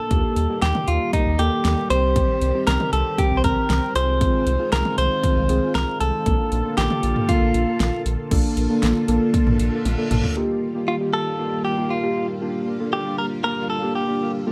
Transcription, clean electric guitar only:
0, 0, Header, 1, 2, 480
1, 0, Start_track
1, 0, Tempo, 512821
1, 102, Time_signature, 4, 2, 24, 8
1, 13588, End_track
2, 0, Start_track
2, 0, Title_t, "Clean electric guitar"
2, 0, Program_c, 0, 27
2, 0, Note_on_c, 0, 69, 98
2, 579, Note_off_c, 0, 69, 0
2, 583, Note_on_c, 0, 67, 95
2, 822, Note_on_c, 0, 65, 86
2, 830, Note_off_c, 0, 67, 0
2, 1058, Note_off_c, 0, 65, 0
2, 1062, Note_on_c, 0, 63, 95
2, 1302, Note_on_c, 0, 67, 94
2, 1309, Note_off_c, 0, 63, 0
2, 1778, Note_off_c, 0, 67, 0
2, 1782, Note_on_c, 0, 72, 103
2, 2464, Note_off_c, 0, 72, 0
2, 2502, Note_on_c, 0, 70, 95
2, 2739, Note_off_c, 0, 70, 0
2, 2742, Note_on_c, 0, 69, 93
2, 2983, Note_on_c, 0, 67, 94
2, 2989, Note_off_c, 0, 69, 0
2, 3157, Note_on_c, 0, 72, 76
2, 3162, Note_off_c, 0, 67, 0
2, 3219, Note_off_c, 0, 72, 0
2, 3223, Note_on_c, 0, 70, 97
2, 3700, Note_off_c, 0, 70, 0
2, 3703, Note_on_c, 0, 72, 103
2, 4419, Note_off_c, 0, 72, 0
2, 4423, Note_on_c, 0, 70, 94
2, 4645, Note_off_c, 0, 70, 0
2, 4662, Note_on_c, 0, 72, 96
2, 5379, Note_off_c, 0, 72, 0
2, 5382, Note_on_c, 0, 70, 93
2, 5605, Note_off_c, 0, 70, 0
2, 5621, Note_on_c, 0, 69, 94
2, 6338, Note_off_c, 0, 69, 0
2, 6342, Note_on_c, 0, 67, 84
2, 6822, Note_on_c, 0, 65, 84
2, 6836, Note_off_c, 0, 67, 0
2, 7504, Note_off_c, 0, 65, 0
2, 10183, Note_on_c, 0, 65, 94
2, 10248, Note_off_c, 0, 65, 0
2, 10423, Note_on_c, 0, 69, 115
2, 10898, Note_off_c, 0, 69, 0
2, 10901, Note_on_c, 0, 67, 91
2, 11142, Note_on_c, 0, 65, 77
2, 11149, Note_off_c, 0, 67, 0
2, 11477, Note_off_c, 0, 65, 0
2, 12101, Note_on_c, 0, 67, 96
2, 12337, Note_off_c, 0, 67, 0
2, 12340, Note_on_c, 0, 70, 104
2, 12405, Note_off_c, 0, 70, 0
2, 12581, Note_on_c, 0, 70, 116
2, 12816, Note_off_c, 0, 70, 0
2, 12820, Note_on_c, 0, 69, 100
2, 13057, Note_off_c, 0, 69, 0
2, 13060, Note_on_c, 0, 67, 82
2, 13396, Note_off_c, 0, 67, 0
2, 13588, End_track
0, 0, End_of_file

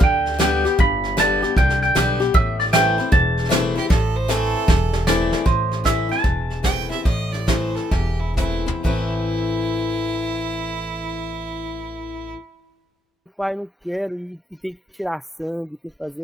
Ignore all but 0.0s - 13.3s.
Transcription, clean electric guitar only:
0, 0, Header, 1, 2, 480
1, 0, Start_track
1, 0, Key_signature, 0, "minor"
1, 0, Tempo, 388853
1, 973, Time_signature, 4, 2, 24, 8
1, 7214, Tempo, 407886
1, 9134, Tempo, 456621
1, 10574, Tempo, 487409
1, 14916, End_track
2, 0, Start_track
2, 0, Title_t, "Clean electric guitar"
2, 0, Program_c, 0, 27
2, 44, Note_on_c, 0, 79, 97
2, 499, Note_off_c, 0, 79, 0
2, 514, Note_on_c, 0, 79, 101
2, 951, Note_off_c, 0, 79, 0
2, 990, Note_on_c, 0, 83, 106
2, 1428, Note_off_c, 0, 83, 0
2, 1478, Note_on_c, 0, 81, 107
2, 1912, Note_off_c, 0, 81, 0
2, 1944, Note_on_c, 0, 79, 106
2, 2240, Note_off_c, 0, 79, 0
2, 2255, Note_on_c, 0, 79, 103
2, 2695, Note_off_c, 0, 79, 0
2, 2898, Note_on_c, 0, 76, 97
2, 3201, Note_off_c, 0, 76, 0
2, 3206, Note_on_c, 0, 74, 89
2, 3268, Note_off_c, 0, 74, 0
2, 3370, Note_on_c, 0, 79, 102
2, 3851, Note_off_c, 0, 79, 0
2, 3856, Note_on_c, 0, 81, 93
2, 6203, Note_off_c, 0, 81, 0
2, 6260, Note_on_c, 0, 74, 99
2, 6740, Note_on_c, 0, 72, 77
2, 6749, Note_off_c, 0, 74, 0
2, 7225, Note_on_c, 0, 76, 94
2, 7231, Note_off_c, 0, 72, 0
2, 7526, Note_off_c, 0, 76, 0
2, 7534, Note_on_c, 0, 81, 93
2, 9218, Note_off_c, 0, 81, 0
2, 9218, Note_on_c, 0, 79, 93
2, 10041, Note_off_c, 0, 79, 0
2, 14916, End_track
0, 0, End_of_file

